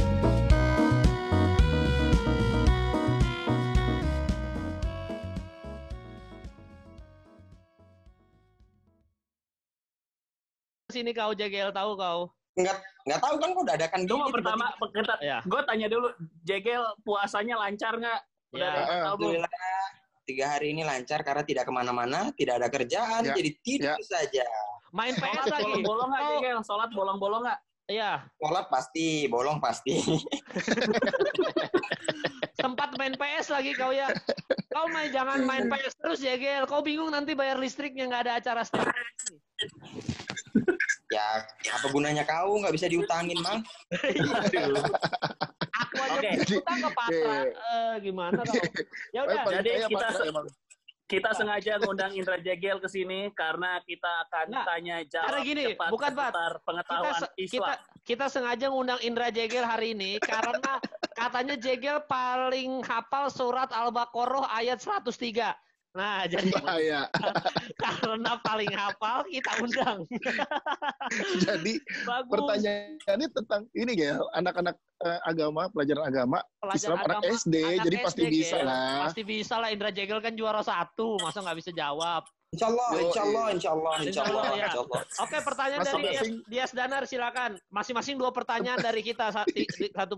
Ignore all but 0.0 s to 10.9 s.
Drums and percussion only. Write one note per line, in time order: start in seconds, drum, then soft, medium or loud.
0.11 high conga medium
0.22 open hi-hat medium
0.22 high conga medium
0.37 closed hi-hat medium
0.50 kick loud
0.50 closed hi-hat medium
0.77 open hi-hat medium
0.77 muted conga medium
0.91 closed hi-hat medium
1.04 kick loud
1.04 snare loud
1.04 closed hi-hat medium
1.04 high conga medium
1.32 open hi-hat medium
1.45 closed hi-hat soft
1.59 kick loud
1.59 closed hi-hat medium
1.59 muted conga medium
1.85 open hi-hat medium
1.85 muted conga medium
2.00 closed hi-hat soft
2.12 kick loud
2.12 snare loud
2.12 closed hi-hat medium
2.12 high conga medium
2.27 high conga medium
2.39 open hi-hat medium
2.39 high conga medium
2.54 closed hi-hat soft
2.67 kick loud
2.67 closed hi-hat medium
2.67 muted conga soft
2.93 open hi-hat medium
2.93 muted conga medium
3.07 closed hi-hat medium
3.20 kick loud
3.20 snare loud
3.20 closed hi-hat medium
3.20 high conga medium
3.48 open hi-hat medium
3.61 snare soft
3.61 closed hi-hat soft
3.75 kick loud
3.75 closed hi-hat medium
3.75 muted conga medium
4.02 open hi-hat medium
4.02 muted conga medium
4.02 low conga medium
4.15 closed hi-hat soft
4.28 kick loud
4.28 snare loud
4.28 closed hi-hat medium
4.28 high conga medium
4.43 high conga medium
4.55 open hi-hat medium
4.55 high conga medium
4.70 closed hi-hat soft
4.82 kick loud
4.82 closed hi-hat medium
5.09 open hi-hat medium
5.09 muted conga medium
5.23 closed hi-hat medium
5.36 kick medium
5.36 snare loud
5.36 closed hi-hat medium
5.36 high conga medium
5.64 open hi-hat medium
5.77 closed hi-hat soft
5.90 kick loud
5.90 closed hi-hat medium
5.90 muted conga medium
6.17 open hi-hat medium
6.17 muted conga medium
6.31 closed hi-hat soft
6.44 kick loud
6.44 snare loud
6.44 closed hi-hat medium
6.44 high conga medium
6.58 high conga medium
6.70 open hi-hat medium
6.70 high conga medium
6.85 closed hi-hat soft
6.98 kick loud
6.98 closed hi-hat medium
6.98 muted conga soft
7.25 open hi-hat medium
7.25 muted conga medium
7.39 closed hi-hat medium
7.52 kick loud
7.52 snare loud
7.52 closed hi-hat medium
7.52 high conga medium
7.79 open hi-hat medium
7.92 snare soft
7.92 closed hi-hat medium
8.06 kick loud
8.06 closed hi-hat medium
8.06 muted conga medium
8.33 open hi-hat medium
8.33 muted conga medium
8.33 low conga medium
8.47 closed hi-hat soft
8.59 kick loud
8.59 snare medium
8.59 high conga medium
8.74 high tom medium
8.74 high conga medium
8.86 mid tom loud
8.86 high conga medium
9.01 floor tom medium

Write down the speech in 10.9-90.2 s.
sini kau Jegel tahu kau? Nggak, nggak tahu kan kok dadakan Itu gini. pertama kita, Ya. gue tanya dulu, Jegel puasanya lancar nggak? Udah Ya. ada? Alhamdulillah tiga hari ini lancar karena tidak ke mana-mana, tidak ada kerjaan, Ya. jadi tidur Ya. saja. Main PS lagi. bolong-bolong nggak, Jegel? Sholat bolong-bolong nggak? Iya, Sholat pasti, bolong pasti. sempat main PS lagi kau ya. Kau main jangan main PS terus Jegel. Kau bingung nanti bayar listriknya nggak ada acara streaming. ya, apa gunanya kau nggak bisa diutangin mal? Aku aja Oke. utang ke Patra. Eh, gimana kau? Ya udah. Jadi kita- emang. Kita sengaja ngundang Indra Jegel ke sini karena kita akan Nah, tanya jawab karena gini, cepat bukan, seputar kita pengetahuan se- Islam. kita kita sengaja ngundang Indra Jegel hari ini karena katanya Jegel paling hafal surat Al-Baqarah ayat 103. Nah, jadi Bahaya. karena paling hafal kita undang. Jadi Bagus. pertanyaannya tentang ini ya anak-anak eh, agama pelajaran agama Pelajaran Islam anak agama, SD anak jadi SD, pasti bisa Gel. lah. Pasti bisa lah Indra Jegel kan juara satu, masa nggak bisa jawab. Insya Allah, insya Allah, insya Allah, insya Insya Allah, ya. insya Allah. Oke, pertanyaan dari Dias. Dias Danar silakan. Masing-masing dua pertanyaan dari kita satu